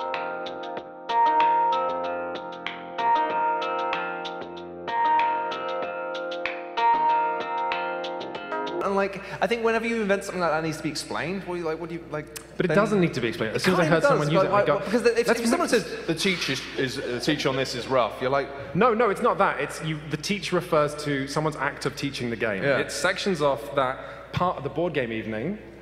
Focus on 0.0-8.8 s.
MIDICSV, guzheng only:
0, 0, Header, 1, 2, 480
1, 0, Start_track
1, 0, Tempo, 631579
1, 587, Time_signature, 4, 2, 24, 8
1, 6698, End_track
2, 0, Start_track
2, 0, Title_t, "Guzheng"
2, 0, Program_c, 0, 107
2, 0, Note_on_c, 0, 53, 87
2, 0, Note_on_c, 0, 58, 93
2, 0, Note_on_c, 0, 60, 67
2, 0, Note_on_c, 0, 63, 92
2, 100, Note_off_c, 0, 53, 0
2, 109, Note_on_c, 0, 53, 73
2, 825, Note_off_c, 0, 58, 0
2, 828, Note_on_c, 0, 58, 93
2, 951, Note_off_c, 0, 63, 0
2, 954, Note_on_c, 0, 63, 94
2, 1058, Note_off_c, 0, 53, 0
2, 1067, Note_on_c, 0, 53, 90
2, 1304, Note_off_c, 0, 60, 0
2, 1307, Note_on_c, 0, 60, 70
2, 1538, Note_off_c, 0, 53, 0
2, 1547, Note_on_c, 0, 53, 74
2, 2264, Note_off_c, 0, 58, 0
2, 2267, Note_on_c, 0, 58, 93
2, 2391, Note_off_c, 0, 63, 0
2, 2394, Note_on_c, 0, 63, 89
2, 2499, Note_off_c, 0, 53, 0
2, 2508, Note_on_c, 0, 53, 92
2, 2742, Note_off_c, 0, 60, 0
2, 2745, Note_on_c, 0, 60, 70
2, 2977, Note_off_c, 0, 53, 0
2, 2986, Note_on_c, 0, 53, 79
2, 3703, Note_off_c, 0, 58, 0
2, 3706, Note_on_c, 0, 58, 89
2, 3831, Note_off_c, 0, 63, 0
2, 3834, Note_on_c, 0, 63, 93
2, 3938, Note_off_c, 0, 53, 0
2, 3947, Note_on_c, 0, 53, 90
2, 4184, Note_off_c, 0, 60, 0
2, 4187, Note_on_c, 0, 60, 69
2, 4417, Note_off_c, 0, 53, 0
2, 4426, Note_on_c, 0, 53, 71
2, 5142, Note_off_c, 0, 58, 0
2, 5146, Note_on_c, 0, 58, 95
2, 5268, Note_off_c, 0, 63, 0
2, 5271, Note_on_c, 0, 63, 90
2, 5376, Note_off_c, 0, 53, 0
2, 5385, Note_on_c, 0, 53, 90
2, 5621, Note_off_c, 0, 60, 0
2, 5625, Note_on_c, 0, 60, 66
2, 5856, Note_off_c, 0, 53, 0
2, 5865, Note_on_c, 0, 53, 75
2, 6336, Note_off_c, 0, 53, 0
2, 6345, Note_on_c, 0, 53, 74
2, 6698, Note_off_c, 0, 53, 0
2, 6698, Note_off_c, 0, 58, 0
2, 6698, Note_off_c, 0, 60, 0
2, 6698, Note_off_c, 0, 63, 0
2, 6698, End_track
0, 0, End_of_file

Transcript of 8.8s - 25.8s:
And like, I think whenever you invent something like that, it needs to be explained. What do you like? What do you like? But it doesn't need to be explained. As soon as I heard does, someone use it, I go. because if, if someone says the teach is, is the teach on this is rough, you're like, No, no, it's not that. It's you. The teach refers to someone's act of teaching the game. Yeah. It sections off that part of the board game evening,